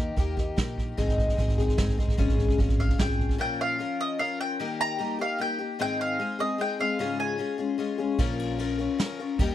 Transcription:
Already playing: D#2 D#3 A#3 D#4 G4
0.17 D#2 D#3 A#3 D#4 G4, kick, closed hi-hat
0.37 A#3 D#4 G4, kick
0.56 A#1 D#3 A#3 D#4 G4, kick, snare, closed hi-hat
0.78 kick
0.97 G#1 G#2 D#3 G#3 C4 D#4 G#4, kick, closed hi-hat
1.08 kick
1.18 kick
1.28 kick
1.37 G#1 G#3 C4 D#4 G#4, kick, closed hi-hat
1.48 kick
1.58 G#3 C4 D#4 G#4, kick
1.68 kick
1.77 G#2 G#3 C4 D#4 G#4, kick, snare, closed hi-hat
1.88 kick
1.98 G#3 C4 D#4 G#4, kick
2.08 kick
2.17 G#1 G#2 C#3 G#3 C#4 F4 G#4, kick
2.28 kick
2.38 kick
2.49 kick
2.58 G#1 G#3 C#4 F4 G#4, kick
2.69 kick
2.79 F5, kick
2.89 kick
2.98 G#1 G#3 C#4 F4 G#4 G5, kick, snare
3.09 kick
3.19 kick
3.29 kick
3.38 A#2 F3 C#4 F4 A#4 G5
3.61 F5
3.79 F3 C#4 F4 A#4
4.01 D#5
4.19 F3 C#4 F4 A#4 F5
4.41 G5
4.59 D#3 G3 A#3 D#4 G4
4.81 A#5
4.98 G3 A#3 D#4 G4
5.19 A#3 D#4 G4 F5
5.38 G3 A#3 D#4 G4 G5
5.59 A#3 D#4 G4
5.79 G#2 D#3 G#3 C4 D#4 G#4 G5
6.01 F5
6.19 G#3 C4 D#4 G#4
6.39 G#3 C4 D#4 G#4 D#5
6.58 G#3 C4 D#4 G#4 G5
6.79 G#3 C4 D#4 G#4 F5
6.99 G#2 C#3 G#3 C#4 F4 G#4
7.20 G#5
7.38 G#3 C#4 F4 G#4
7.58 G#3 C#4 F4 G#4
7.78 G#3 C#4 F4 G#4
7.98 G#3 C#4 F4 G#4
8.18 A#1 A#2 F3 C#4 F4 A#4, kick, ride
8.39 ride
8.58 F3 C#4 F4 A#4, ride
8.78 C#4 F4 A#4
8.99 F3 C#4 F4 A#4, snare, ride
9.19 C#4 F4 A#4
9.39 D#2 D#3 G3 A#3 D#4 G4, kick, ride

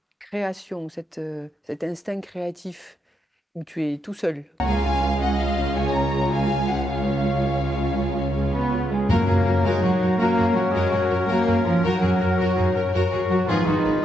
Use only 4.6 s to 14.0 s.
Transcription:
4.65 C#2 F4 G#4 F5 G#5
4.83 C#4 F4 G#5
5.02 F4 G#4
5.20 C#4 F4 D#5 F#5
5.38 F4 G#4 F5
5.57 C#4 F4
5.75 F4 G#4 C#5 G#5
5.92 C#4 F4 A#5
6.11 F4 G#4
6.30 C#4 F4 F5 G#5
6.49 F4 G#4
6.68 C#4 F4 F#5
6.86 F4 G#4 C#5 F5
7.05 C#4 F4
7.24 F4 G#4
7.42 C#4 F4
7.61 F4 G#4
7.79 C#4 F4
7.97 F4 G#4
8.16 C#4 F4
8.35 F4 G#4
8.52 B3 C#4 F4 B4 B5
8.72 F4 G#4
8.91 G#3 C#4 F4 G#4 G#5
9.09 F#2 A#3 C#4 F#4 A#4 C#5 A#5
9.27 F#2 A#3 F#4 G#4 A#4 A#5
9.46 F#2 F#4 A#4
9.62 F#2 G#3 D#4 F#4 G#4 A#4 G#5
9.82 F#2 F#3 F#4 G#4 F#5
10.01 F#2 F#4 A#4
10.18 F#2 A#3 C#4 F#4 A#4 C#5 A#5
10.36 F#2 F#4 G#4
10.55 F#2 F#3 F#4 A#4 F#5
10.72 F#2 G#3 F#4 G#4 A#4 G#5
10.90 F#2 F#3 F#4 G#4 F#5
11.10 F#2 F#4 A#4
11.25 F#2 A#3 F#4 A#4 C#5
11.30 F#4 A#5
11.46 F#2 F#4 G#4
11.64 F#2 F3 F4 F#4 A#4 F5
11.83 F#2 F#3 D#4 F#4 A#4 C#5 F#5
12.01 F#2 C#4 F#4 G#4
12.20 F#2 F#4 A#4
12.39 F#2 F#4 A#4
12.56 F#2 D#4 F#4 G#4
12.75 F#2 C#4 F#4 A#4
12.93 F#2 F#4 A#4
13.12 F#2 F#4 G#4
13.30 F#2 F#3 F#4 A#4 F#5
13.47 G#1 F3 D#4 F4 G#4 B4 F5
13.66 G#1 D#3 D#4 F#4 D#5
13.84 G#1 D#4 G#4

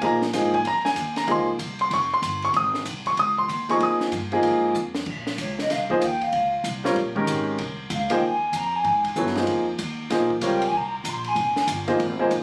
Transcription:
0.01 A#2 F3 A#3 D#4 G#4 A#5, ride
0.22 snare
0.33 G#2 F3 A#3 D#4 G#4, snare, hi-hat pedal, ride
0.54 G#5, kick, ride
0.65 F2 A#5, ride
0.85 G#5, snare
0.96 D#2, hi-hat pedal, ride
1.16 A#5, snare, ride
1.27 C#2 F3 A#3 D#4 G#4, ride
1.31 C6
1.59 C2, hi-hat pedal, ride
1.79 C6, ride
1.90 F1 C#6, ride
2.14 C6
2.22 G1, hi-hat pedal, ride
2.42 C#6, ride
2.54 G#1 D#6, ride
2.74 snare
2.85 C2, hi-hat pedal, ride
3.06 C#6, kick, ride
3.17 C#2 D#6, ride
3.38 C6, kick
3.48 D#2, hi-hat pedal, ride
3.69 F3 A#3 D#4 G#4 C#6, ride
3.80 F2 D#6, ride
4.00 snare
4.12 G2, hi-hat pedal, ride
4.32 F3 A#3 D#4 G#4, ride
4.43 G#2, ride
4.75 F2, hi-hat pedal
4.95 snare
5.06 A#1, kick, crash
5.27 snare
5.38 C#2 C#5, hi-hat pedal, ride
5.59 D#5, snare
5.70 C2 F5, snare, ride
5.90 F3 A#3 D#4 G#4 C5, kick
6.01 D#2 G5, hi-hat pedal, ride
6.21 F5, kick, ride
6.32 C#2, ride
6.64 C2, hi-hat pedal, ride
6.84 G3 C4 F4 A#4 C#5, snare
6.96 A#1, ride
7.15 D#3 G#3 C#4 G4 A#4, kick
7.27 G#1, hi-hat pedal, ride
7.58 C2, ride
7.90 C#2 F5, hi-hat pedal, ride
8.10 F3 A#3 D#4 G#4 C5 G5, ride
8.21 D#2
8.26 G#5
8.53 F2 A#5, hi-hat pedal, ride
8.75 G#5
8.84 G#2, ride
9.04 kick, ride
9.16 G2 F#3 B3 E4 A4 C#5, hi-hat pedal
9.27 snare
9.35 F3 A#3 D#4 G#4 C5, snare, ride
9.47 F2, ride
9.79 D#2, hi-hat pedal, ride
10.10 A#1 F3 A#3 D#4 G#4 C5, snare, ride
10.30 kick
10.41 C#2 G3 C4 F4 A#4 C#5 G5, hi-hat pedal, ride
10.62 G#5, ride
10.72 C2
10.77 A#5
11.04 A#1, hi-hat pedal, ride
11.08 C6
11.24 G#5, ride
11.35 F1, ride
11.56 snare
11.67 G1, hi-hat pedal, ride
11.88 F3 A#3 D#4 G#4 C5, ride
11.99 G#1, ride
12.19 F3 A#3 D#4 G#4 C5, kick
12.31 A#1, hi-hat pedal, ride

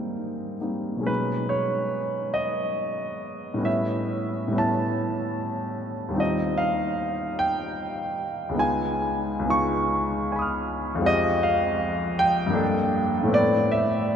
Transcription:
Already playing: G3 A#3 C4 D#4 G#4
0.61 G3 A#3 C4 D#4
0.96 B2 F#3
1.01 G#3 C#4
1.06 D#4 B4
1.49 C#5
2.34 D#5
3.54 A2 G3 B3
3.61 C#4 E4
3.65 E5
4.48 A2 G3
4.53 B3 C#4
4.58 E4 A5
6.08 D#2 G3
6.14 C4 D#4 F4
6.20 D#5
6.58 F5
7.39 G5
8.49 C#2 G#3
8.54 B3 D#4
8.59 F4 G#5
9.39 C#2 G#3
9.45 B3 D#4
9.50 F4 C#6
10.32 G#5 B5
10.39 D#6 F6
10.95 F2 G#3
11.00 C4 F4
11.06 G4 D#5
11.43 F5
12.19 G5
12.47 G2 A#3
12.53 D4 A4
13.23 A2 A3
13.28 B3 C4
13.33 B4 D5
13.72 E5

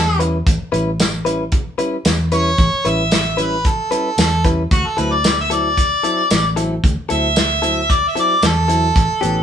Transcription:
Already playing: E2 A4
0.19 G3 C#4 E4 B4, closed hi-hat
0.47 A1, kick, closed hi-hat
0.72 A1 G3 C#4 E4 B4, closed hi-hat
1.00 snare, closed hi-hat, tambourine
1.25 G3 C#4 E4 B4, closed hi-hat
1.52 kick, closed hi-hat
1.78 G3 C#4 E4 B4, closed hi-hat
2.05 E2, snare, closed hi-hat, tambourine
2.32 G3 C#4 E4 B4 C#5, closed hi-hat
2.58 A1, kick, closed hi-hat
2.74 muted fingered electric bass stroke
2.85 A1 G3 C#4 E4 B4 E5, closed hi-hat
3.11 snare, closed hi-hat, tambourine
3.37 G3 C#4 E4 B4, closed hi-hat
3.42 B4
3.65 A4, kick, closed hi-hat
3.91 G3 C#4 E4 B4, closed hi-hat
4.18 E2 A4, snare, closed hi-hat, tambourine
4.44 G3 C#4 E4 B4, kick, closed hi-hat
4.71 D2 F#4, kick, closed hi-hat
4.86 A4
4.97 D2 F#3 C4 E4 A4 B4, closed hi-hat
5.13 D5
5.24 snare, closed hi-hat, tambourine
5.41 E5
5.50 F#3 C4 E4 A4 D5, closed hi-hat
5.78 kick, closed hi-hat
6.03 F#3 C4 E4 A4, closed hi-hat
6.31 A1, snare, closed hi-hat, tambourine
6.56 F#3 C4 E4 A4, closed hi-hat
6.84 D2, kick, closed hi-hat
7.09 D2 F#3 C4 E4 A4 E5, closed hi-hat
7.36 snare, closed hi-hat, tambourine
7.62 F#3 C4 E4 A4, closed hi-hat
7.90 D5, kick, closed hi-hat
8.08 E5
8.15 F#3 C4 E4 A4, closed hi-hat
8.20 D5
8.43 E2 A4, snare, closed hi-hat, tambourine
8.68 F#3 C4 E4 A4, closed hi-hat
8.96 A1, kick, closed hi-hat
9.21 A1 E3 B3 C#4 G4, closed hi-hat

